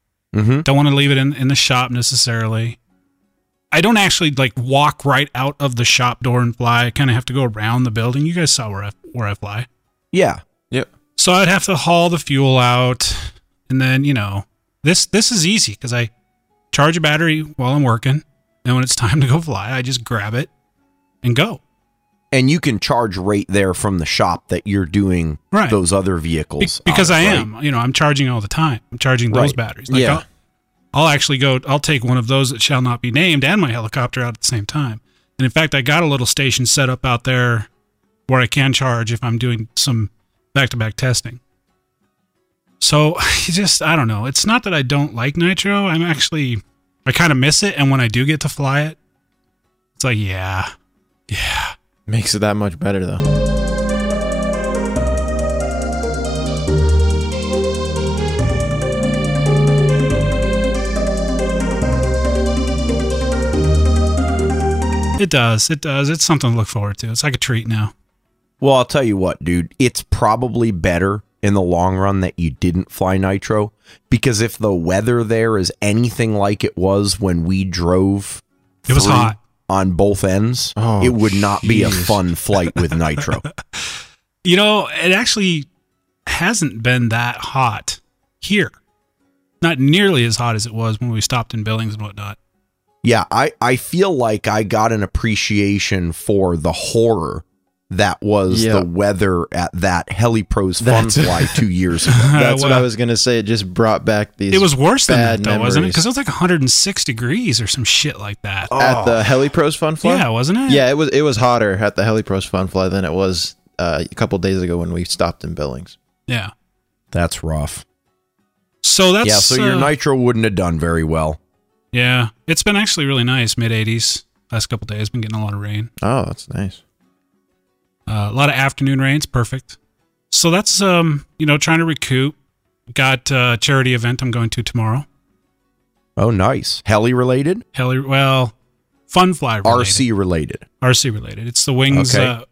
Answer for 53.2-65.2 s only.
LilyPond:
<<
  \new Staff \with { instrumentName = "Felt piano" } { \time 4/4 \key c \minor \tempo 4 = 140 d''2 ees''2 | ees''4 d''4. bes'4. | g'2 g'2 | d''4 c''4. aes'4. |
d''2 ees''2 | ees''4 d''4. bes'4. | g'2 g'2 | }
  \new Staff \with { instrumentName = "Supersaw synth" } { \time 4/4 \key c \minor c''8 r16 c''8 r16 d''8 r16 d''8 r16 c''8 bes'8 | ees''8 r16 ees''8 r16 f''8 r16 f''8 r16 ees''8 d''8 | bes'8 r16 bes'8 r16 c''8 r16 c''8 r16 bes'8 aes'8 | d''8 r16 d''8 r16 d''8 r16 d''8 r16 d''8 c''8 |
c''8 r16 c''8 r16 d''8 r16 d''8 r16 c''8 bes'8 | c''8 r16 c''8 r16 d''8 r16 d''8 r16 c''8 bes'8 | ees''8 r16 ees''8 r16 f''8 r16 g''8 r16 bes''8 bes''8 | }
  \new Staff \with { instrumentName = "Synth arpeggio sound" } { \time 4/4 \key c \minor r1 | r1 | r1 | c'16 g'16 r16 c'16 g'16 r16 c'16 g'16 r16 c'16 g'16 r16 c'16 g'16 r16 c'16 |
g'16 r16 c'16 g'16 r16 c'16 g'16 r16 c'16 g'16 r16 c'16 g'16 r16 c'16 g'16 | r16 c'16 g'16 r16 c'16 g'16 r16 c'16 g'16 r16 c'16 g'16 r16 c'16 g'16 r16 | c'16 g'16 r16 c'16 g'16 r16 c'16 g'16 r16 c'16 g'16 r16 c'16 g'16 r16 c'16 | }
  \new Staff \with { instrumentName = "Analog synth pad" } { \time 4/4 \key c \minor <f aes c' g'>8 <f aes c' g'>16 <f aes c' g'>8 <f aes c' g'>8 <f aes c' g'>8 <f aes c' g'>8 <f aes c' g'>16 <f aes c' g'>16 <f aes c' g'>8 r16 | <ees bes c' g'>8 <ees bes c' g'>16 <ees bes c' g'>8 <ees bes c' g'>8 <ees bes c' g'>8 <ees bes c' g'>8 <ees bes c' g'>16 <ees bes c' g'>16 <ees bes c' g'>8 r16 | <ees g bes g'>8 <ees g bes g'>16 <ees g bes g'>8 <ees g bes g'>8 <ees g bes g'>8 <ees g bes g'>8 <ees g bes g'>16 <ees g bes g'>16 <ees g bes g'>8 r16 | <d aes bes f'>8 <d aes bes f'>16 <d aes bes f'>8 <d aes bes f'>8 <d aes bes f'>8 <d aes bes f'>8 <d aes bes f'>16 <d aes bes f'>16 <d aes bes f'>8 r16 |
<f aes c' g'>8 <f aes c' g'>16 <f aes c' g'>8 <f aes c' g'>8 <f aes c' g'>8 <f aes c' g'>8 <f aes c' g'>16 <f aes c' g'>16 <f aes c' g'>8 r16 | <ees bes c' g'>8 <ees bes c' g'>16 <ees bes c' g'>8 <ees bes c' g'>8 <ees bes c' g'>8 <ees bes c' g'>8 <ees bes c' g'>16 <ees bes c' g'>16 <ees bes c' g'>8 r16 | <ees g bes g'>8 <ees g bes g'>16 <ees g bes g'>8 <ees g bes g'>8 <ees g bes g'>8 <ees g bes g'>8 <ees g bes g'>16 <ees g bes g'>16 <ees g bes g'>8 r16 | }
  \new Staff \with { instrumentName = "Analog synth bass" } { \clef bass \time 4/4 \key c \minor aes,,1 | c,1 | ees,1 | bes,,1 |
aes,,1 | c,1 | ees,1 | }
  \new DrumStaff \with { instrumentName = "Drums" } \drummode { \time 4/4 hh16 hh16 hh16 hh16 hh16 hh16 hh16 hh16 hh16 hh16 hh16 hh16 hh16 hh16 hh16 hh16 | hh16 hh16 hh16 hh16 hh16 hh16 hh16 hh16 hh16 hh16 hh16 hh16 hh16 hh16 hh16 hh16 | hh16 hh16 hh16 hh16 hh16 hh16 hh16 hh16 hh16 hh16 hh16 hh16 hh16 hh16 hh16 hh16 | hh16 hh16 hh16 hh16 hh16 hh16 hh16 hh16 hh16 hh16 hh16 hh16 hh16 hh16 hh16 hh16 |
hh16 hh16 hh16 hh16 hh16 hh16 hh16 hh16 hh16 hh16 hh16 hh16 hh16 hh16 hh16 hh16 | hh16 hh16 hh16 hh16 hh16 hh16 hh16 hh16 hh16 hh16 hh16 hh16 hh16 hh16 hh16 hh16 | hh16 hh16 hh16 hh16 hh16 hh16 hh16 hh16 hh16 hh16 hh16 hh16 hh16 hh16 hh16 hh16 | }
>>